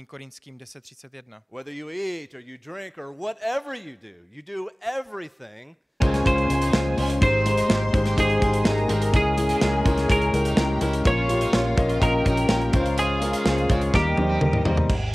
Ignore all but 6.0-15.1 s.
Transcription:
Already playing: C#3 F4 G#4 A#4 C5 C#5 G#5
6.00 C#2 G#3 C4 C#4 F4 C5, kick, closed hi-hat
6.14 snare, closed hi-hat
6.25 C#2 G#3 C#4 F4 C5, kick, closed hi-hat
6.38 closed hi-hat
6.48 C#2 G#3 C#4 F4 C#5, closed hi-hat
6.62 D#4, closed hi-hat
6.73 C#2 G#3 C#4 F4 C5, snare
6.97 C#2 G#3 C#4 F4 C5, open hi-hat
7.10 closed hi-hat
7.21 G#1 G#2 G#3 C4 D#4 G4 C5 C6, kick, closed hi-hat
7.45 G#3 D#4 G4 C5, closed hi-hat
7.57 D#4, closed hi-hat
7.69 G#1 G#3 D#4 G4 C5, snare
7.93 G#1 G#3 D#4 G4 C5, kick, closed hi-hat
8.06 G4, snare, closed hi-hat
8.17 G#1 G#3 D#4 G4 G#4 C5, kick, closed hi-hat
8.30 closed hi-hat
8.41 G#1 G#3 D#4 F4 G4 C5, kick, closed hi-hat
8.53 closed hi-hat
8.65 G#1 G#3 D#4 G4 A#4 D#5 A#5, snare
8.78 closed hi-hat
8.88 G#1 G#3 C4 D#4 G4 A#4, closed hi-hat
9.02 closed hi-hat
9.13 C#2 C#3 G#3 C#4 E4 G#4 A#4 G#5, kick, closed hi-hat
9.37 G#3 C#4 E4 G#4, closed hi-hat
9.49 A#3, closed hi-hat
9.61 C#2 G#3 C#4 E4 A#4, snare
9.85 C#2 G#3 C4 C#4 E4 A#4, kick, closed hi-hat
9.97 snare, closed hi-hat
10.09 C#2 G#3 C#4 E4 G#4 A#4, kick, closed hi-hat
10.22 closed hi-hat
10.33 C#2 G#3 C#4 E4 G4 A#4 G5, closed hi-hat
10.45 D#4, closed hi-hat
10.57 C#2 G#3 C#4 E4 A#4, snare
10.81 C#2 G#3 C#4 E4 A#4, closed hi-hat
10.93 closed hi-hat
11.05 A#1 A#2 A#3 C#4 F4 C#5 F5, kick, closed hi-hat
11.28 A#3 C#4 F4 G4, closed hi-hat
11.41 D#4, closed hi-hat
11.53 A#1 A#3 C#4 F4 C#5, snare
11.76 A#1 A#3 C#4 F4 D#5, kick, closed hi-hat
11.89 F4, closed hi-hat
12.01 A#1 A#3 C#4 F4 G4 A#4 D#5 G5, kick, closed hi-hat
12.25 A#1 A#3 C#4 D#4 F4 C#5, kick, closed hi-hat
12.37 closed hi-hat
12.49 A#1 A#3 C#4 F4 A#4, snare
12.61 closed hi-hat
12.73 C#2 C#3 G#3 C4 C#4 F4 C5 F5, kick, closed hi-hat
12.86 closed hi-hat
12.97 C4 G#4, closed hi-hat
13.21 G#3 C#4 F4 A#4, closed hi-hat
13.33 C#4, closed hi-hat
13.45 C#2 G#3 C#4 F4 C5, snare
13.58 closed hi-hat
13.69 C#2 G#3 C4 C#4 F4 C#5, kick, closed hi-hat
13.81 closed hi-hat
13.93 D#2 D#3 G3 A#3 D#4 G4 A#4 D#5, kick, snare
14.17 D#2 G3 A#3 D#4 C5, high tom
14.29 C4
14.41 D#2 G3 A#3 D#4 A#4, mid tom
14.53 mid tom
14.65 D#2 G3 A#3 D#4 C5, floor tom
14.77 floor tom
14.90 G#1, kick, crash

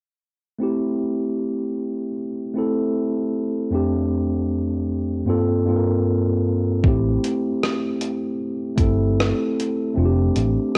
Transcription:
0.59 A3 C4 E4
0.63 G4
2.54 A3 C4 E4
2.58 A4
3.70 F2 A3 C4 D4
3.74 G4
5.25 G2 A#3 C4 F4
5.30 A4
5.65 G2 A#3 C4 F4
5.70 A4
5.76 A#4
6.84 A1 A3 C4 E4, kick
6.88 G4
7.24 closed hi-hat
7.63 cross-stick
8.01 closed hi-hat
8.76 G1 A3 C4 E4, kick, closed hi-hat
8.80 A4
9.20 cross-stick
9.60 closed hi-hat
9.94 F1 A3 C4 D4
9.99 F4
10.05 G4
10.36 A1, closed hi-hat

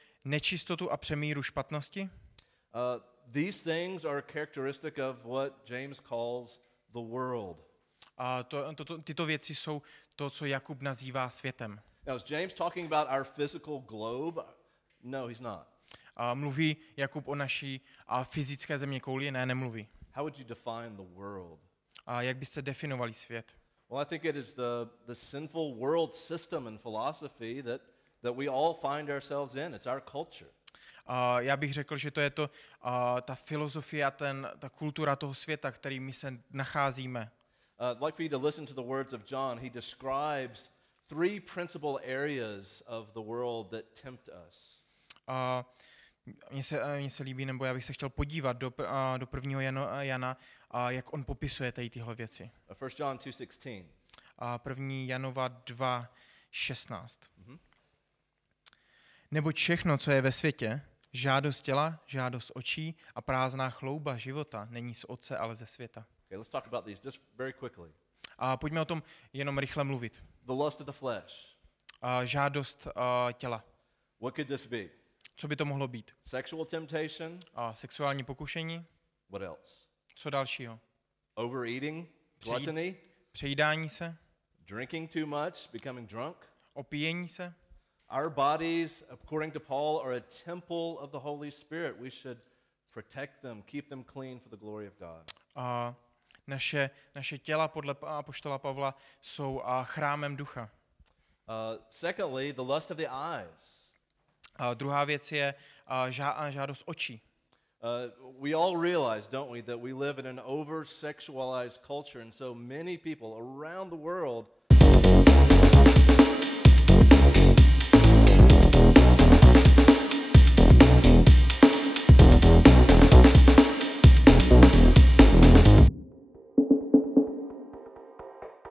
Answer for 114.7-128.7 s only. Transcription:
114.70 kick
114.81 F#1, kick, ride
114.94 ride
115.04 F#1, ride
115.27 C#2, snare, ride
115.50 F#1, snare, ride
115.63 snare
115.73 C#2, kick, ride
115.86 snare
115.96 kick, ride
116.09 snare
116.19 snare, ride
116.42 ride
116.65 kick, ride
116.78 ride
116.88 F#1, ride
117.01 C#2, kick
117.11 C#2, snare, ride
117.34 F#1, open hi-hat
117.58 kick, ride
117.80 ride
117.93 A1, snare
118.04 A1, ride
118.27 F#1, ride
118.39 C#2, kick
118.50 E1, kick, ride
118.63 ride
118.73 E1, ride
118.96 B1, snare, ride
119.19 E1, snare, ride
119.32 snare
119.42 B1, kick, ride
119.55 snare
119.65 kick, ride
119.78 snare
119.88 snare, ride
120.11 ride
120.34 kick, ride
120.47 ride
120.57 E1, ride
120.70 B1, kick
120.80 B1, snare, ride
121.04 E1, open hi-hat
121.27 kick, ride
121.50 ride
121.63 snare
121.73 ride
121.96 ride
122.09 kick
122.19 E1, kick, ride
122.32 ride
122.42 E1, ride
122.65 B1, snare, ride
122.88 E1, snare, ride
123.01 snare
123.12 B1, kick, ride
123.24 snare
123.35 kick, ride
123.48 snare
123.58 snare, ride
123.81 ride
124.04 kick, ride
124.17 ride
124.27 E1, snare
124.40 B1, ride
124.50 B1
124.63 snare
124.73 E1, ride
124.96 kick, ride
125.19 G#1, snare, ride
125.32 E1
125.43 snare, ride
125.55 snare
125.65 G#1, ride
125.78 kick
125.88 ride
126.01 ride
126.12 ride
126.34 ride
126.58 snare, ride
126.70 snare
126.81 ride
126.94 snare
127.04 ride
127.16 snare
127.27 ride
127.50 ride
127.73 ride
127.86 ride
127.96 ride
128.19 ride
128.42 open hi-hat
128.65 ride

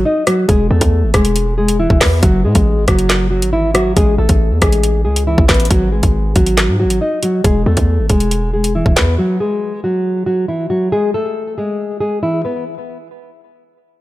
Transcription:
0.05 D#4 D#5
0.27 F#3 F#4, cross-stick, closed hi-hat
0.48 E1 G#3 G#4, kick, closed hi-hat
0.71 E2 A3 A4
0.81 E2, kick, closed hi-hat
1.03 G#1
1.14 E1 G#3 G#4, kick, cross-stick, closed hi-hat
1.25 closed hi-hat
1.36 closed hi-hat
1.58 G#3 G#4
1.68 closed hi-hat
1.80 E3 E4
1.90 E1, kick
2.01 E2 B3 B4, kick, cross-stick, snare, clap, open hi-hat
2.22 F#1 F#3 F#4, kick, closed hi-hat
2.44 A2 G#3 G#4
2.55 A1, kick, closed hi-hat
2.77 G#1
2.88 F#1 F#3 F#4, kick, cross-stick, closed hi-hat
2.99 closed hi-hat
3.10 snare, clap, closed hi-hat
3.31 F#3 F#4
3.42 G#1, closed hi-hat
3.53 E3 E4
3.74 F#3 F#4, cross-stick, closed hi-hat
3.97 A1 G#3 G#4, kick, closed hi-hat
4.18 A1 A3 A4
4.29 A1, kick, closed hi-hat
4.51 E2
4.62 A1 G#3 G#4, kick, cross-stick, closed hi-hat
4.73 closed hi-hat
4.83 closed hi-hat
5.05 C#2 G#3 G#4
5.16 closed hi-hat
5.27 E3 E4
5.38 A1, kick
5.49 A1 B3 B4, kick, cross-stick, snare, clap, closed hi-hat
5.54 closed hi-hat
5.60 closed hi-hat
5.65 closed hi-hat
5.71 G#1 F#3 F#4, kick, closed hi-hat
5.92 G#3 G#4
6.03 G#1, kick, closed hi-hat
6.36 G#1 F#3 F#4, kick, closed hi-hat
6.46 closed hi-hat
6.57 snare, clap, closed hi-hat
6.68 G#2
6.80 F#3 F#4
6.85 G#1
6.90 closed hi-hat
7.01 D#4 D#5
7.23 F#3 F#4, closed hi-hat
7.44 E1 G#3 G#4, kick, closed hi-hat
7.66 E2 A3 A4
7.77 E2, kick, closed hi-hat
7.99 G#1
8.10 E1 G#3 G#4, kick, closed hi-hat
8.20 closed hi-hat
8.31 closed hi-hat
8.53 G#3 G#4
8.64 closed hi-hat
8.75 E3 E4
8.86 E1, kick
8.96 E2 B3 B4, kick, snare, clap, closed hi-hat
9.18 F#3 F#4
9.40 G#3 G#4
9.84 F#3 F#4
10.26 F#3 F#4
10.48 E3 E4
10.70 F#3 F#4
10.92 G#3 G#4
11.14 A3 A4
11.58 G#3 G#4
12.00 G#3 G#4
12.23 E3 E4
12.45 B3 B4

